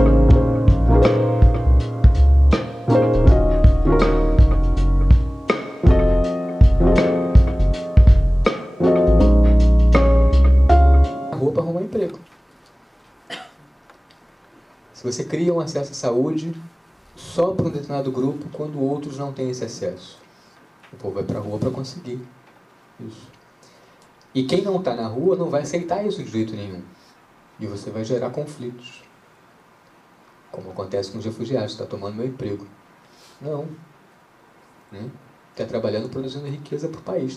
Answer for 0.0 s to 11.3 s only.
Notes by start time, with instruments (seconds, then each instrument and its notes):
Already playing: sub bass A1, felt piano C#3 A#3 C#4 D#4 G#4
0.00 felt piano C5
0.29 felt piano A#2 A#3 C#4, kick, closed hi-hat
0.33 felt piano D#4 G#4 C5
0.68 sub bass A#1, kick, closed hi-hat
0.88 felt piano A#2 A#3 C#4
0.92 felt piano D#4 G#4 B4
1.02 felt piano C5, cross-stick, closed hi-hat
1.42 kick, closed hi-hat
1.66 sub bass C2
1.80 closed hi-hat
2.04 kick
2.14 sub bass C#2, closed hi-hat
2.51 cross-stick, closed hi-hat
2.88 felt piano A#2 A#3 C#4, closed hi-hat
2.92 felt piano D#4 G#4 C5
3.13 sub bass D1, closed hi-hat
3.24 sub bass D#1, felt piano D#3 C#4, kick, closed hi-hat
3.28 felt piano F4 F#4 D#5
3.64 kick, closed hi-hat
3.85 felt piano D#3 C#4 F4
3.90 felt piano F#4 A#4
3.99 cross-stick, closed hi-hat
4.39 sub bass F1, kick, closed hi-hat
4.63 closed hi-hat
4.76 sub bass F#1, closed hi-hat
5.11 kick, closed hi-hat
5.48 cross-stick, closed hi-hat
5.83 sub bass F1, felt piano F3 C4 F#4, kick, closed hi-hat
5.89 felt piano A4 D#5
6.24 closed hi-hat
6.61 sub bass F1, kick, closed hi-hat
6.80 felt piano F3 C4 F#4
6.85 felt piano G#4 D#5
6.92 felt piano A4, closed hi-hat
6.98 cross-stick
7.35 kick, closed hi-hat
7.59 sub bass F#1, closed hi-hat
7.73 closed hi-hat
7.97 kick
8.07 sub bass F1, kick, closed hi-hat
8.45 cross-stick, closed hi-hat
8.80 felt piano F3 C4 F#4, closed hi-hat
8.85 felt piano A4 D#5
9.07 sub bass A1, closed hi-hat
9.19 sub bass A#1, felt piano G#3 C#4 D#4 C5, closed hi-hat
9.60 closed hi-hat
9.79 closed hi-hat
9.92 felt piano C#4 C#5, cross-stick, closed hi-hat
10.32 sub bass C2, closed hi-hat
10.69 sub bass C#2, felt piano F4 F5, closed hi-hat
11.04 closed hi-hat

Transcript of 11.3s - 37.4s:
a rua para arrumar emprego. Se você cria um acesso à saúde só para um determinado grupo, quando outros não têm esse acesso. O povo vai para a rua para conseguir isso. E quem não está na rua não vai aceitar isso de jeito nenhum. E você vai gerar conflitos. Como acontece com os refugiados, está tomando meu emprego. Não. Está né? Tá trabalhando, produzindo riqueza para o país